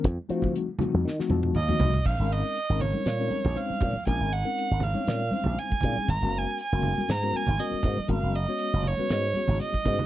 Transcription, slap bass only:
X:1
M:4/4
L:1/16
Q:"Swing 16ths" 1/4=119
K:Fm
V:1 name="Slap bass" clef=bass
F,, z F,2 z3 F,, E, z F,,2 E,,2 C,,2 | [K:Bbm] B,,, A,,,2 z2 A,,,2 z B,,2 z B,,, z2 B,, z | B,,, A,,,2 z2 A,,,2 z B,,2 z B,,, z2 B,, z | A,,, G,,,2 z2 G,,,2 z A,,2 z A,,, z2 A,, z |
A,,, G,,,2 z2 G,,,2 z A,,2 z A,,, z2 A,, z |]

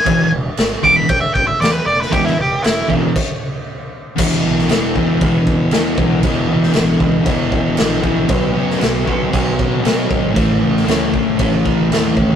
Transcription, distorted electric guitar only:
X:1
M:4/4
L:1/8
Q:1/4=116
K:Emix
V:1 name="Distorted electric guitar" clef=bass
[E,,B,,E,] z2 [E,,B,,E,] z4 | [E,,B,,E,] z2 [E,,B,,E,] z4 | [K:Bmix] [E,,B,,E,] [B,,E,] [E,,B,,E,] [B,,E,] [E,,B,,E,]2 [E,,B,,E,] [B,,E,] | [E,,B,,E,] [B,,E,] [E,,B,,E,] [B,,E,] [E,,B,,E,]2 [E,,B,,E,] [B,,E,] |
[B,,F,B,] [F,B,] [B,,F,B,] [F,B,] [B,,F,B,]2 [B,,F,B,] [F,B,] | [A,,E,A,] [E,A,] [A,,E,A,] [E,A,] [A,,E,A,]2 [A,,E,A,] [E,A,] |]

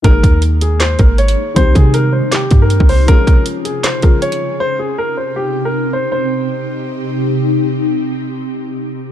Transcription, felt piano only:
X:1
M:4/4
L:1/8
Q:1/4=158
K:Cphr
V:1 name="Felt piano"
[E,A,B,EA]8 | [E,G,CEG]8 | [F,A,DFA]4- [F,A,DFA] [F,A,DFA]3 | z8 |
z8 | z8 |]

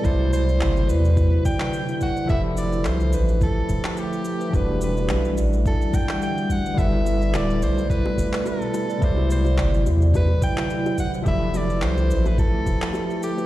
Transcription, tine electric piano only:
X:1
M:4/4
L:1/8
Q:"Swing 16ths" 1/4=107
K:Clyd
V:1 name="Tine electric piano"
[C,F,Ed]6- [C,F,Ed] z | [=F,GAeb]6- [F,GAeb] z | [E,G,DF]6- [E,G,DF] z | [G,EAB]6- [G,EAB] z |
[C,F,Ed]6- [C,F,Ed] z | [=F,GAeb]6- [F,GAeb] z |]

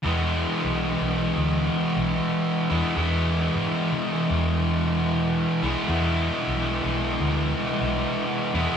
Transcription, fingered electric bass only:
X:1
M:4/4
L:1/16
Q:"Swing" 1/4=82
K:Emix
V:1 name="Fingered electric bass" clef=bass
E,,2 z B,,,2 B,,,2 D,,2 z B,,,2 z2 E,, z | E,,3 G,, z E, z E,,6- E,, B,,, z | E,,2 z B,,,2 B,,,2 D,,2 z B,,,2 z2 E,, z |]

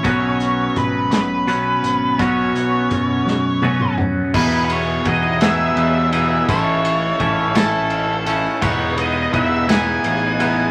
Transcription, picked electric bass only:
X:1
M:6/8
L:1/8
Q:3/8=56
K:E
V:1 name="Picked electric bass" clef=bass
B,,,2 G,,, B,,,2 G,,, | B,,, B,,, F,, F,,3 | E,,2 E,,2 E,,2 | A,,,2 A,,,4 |
E,,,2 E,,,2 A,,,2 |]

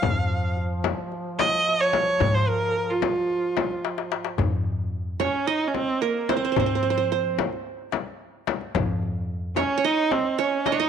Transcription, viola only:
X:1
M:4/4
L:1/16
Q:1/4=110
K:none
V:1 name="Viola"
f4 z6 _e3 _d3- | _d c _B3 F8- F z2 | z6 _D2 _E3/2 D/2 C2 _B,2 C2- | C6 z8 z2 |
z6 _D2 _E2 C2 D2 E2 |]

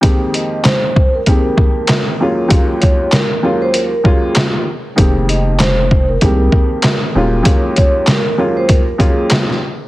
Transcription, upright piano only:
X:1
M:4/4
L:1/8
Q:"Swing 16ths" 1/4=97
K:Fm
V:1 name="Upright piano"
[F,,E,A,B,CG]4 [F,,E,A,B,CG]3 [E,,_G,A,B,DF] | [E,,_G,A,B,DF]2 z [E,,G,A,B,DF] z [E,,G,A,B,DF]2 z | [F,,E,A,B,CG]4 [F,,E,A,B,CG]3 [E,,_G,A,B,DF] | [E,,_G,A,B,DF]2 z [E,,G,A,B,DF] z [E,,G,A,B,DF]2 z |]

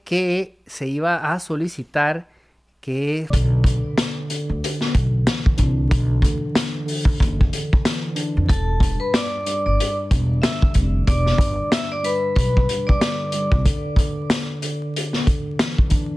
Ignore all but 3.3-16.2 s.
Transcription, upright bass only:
X:1
M:4/4
L:1/16
Q:"Swing 16ths" 1/4=93
K:Em
V:1 name="Upright bass" clef=bass
B,,,3 z4 D,, z2 B,,,2 z2 C,,2 | B,,,2 D,, z4 z F,,,2 z4 z =F,, | E,,,3 z4 G,,, z2 E,,,2 z2 =F,,,2 | E,,,2 G,,, z4 z B,,,2 z4 z C,, |
z16 |]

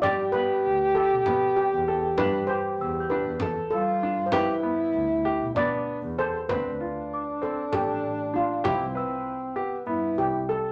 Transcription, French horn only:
X:1
M:7/8
L:1/8
Q:1/4=98
K:Gmix
V:1 name="French horn"
G6- G- | G4 z F2 | E4 D2 z | D6- D |
C3 B, E2 z |]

